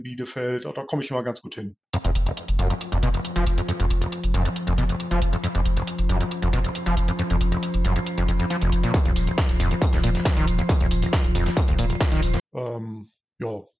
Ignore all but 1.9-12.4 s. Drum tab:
HH |xxxxxxxxxxxxxxxx|xxxxxxxxxxxxxxxx|xxxxxxxxxxxxxxxx|xxxxxxxxxxxxxxxx|
TB |----------------|----------------|----------------|----------------|
SD |----------------|----------------|----------------|----------------|
BD |----------------|----------------|----------------|----------------|

HH |xxoxxxoxxxoxxxox|xxoxxxoxxxoxxxox|
TB |x-x-x-x-x-x-x-x-|x-x-x-x-x-x-x-x-|
SD |----oo---o-oo---|----o--o----oo-o|
BD |o---o---o---o---|o---o---o---o---|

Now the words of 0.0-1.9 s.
Bielefeld, da komme ich immer ganz gut hin.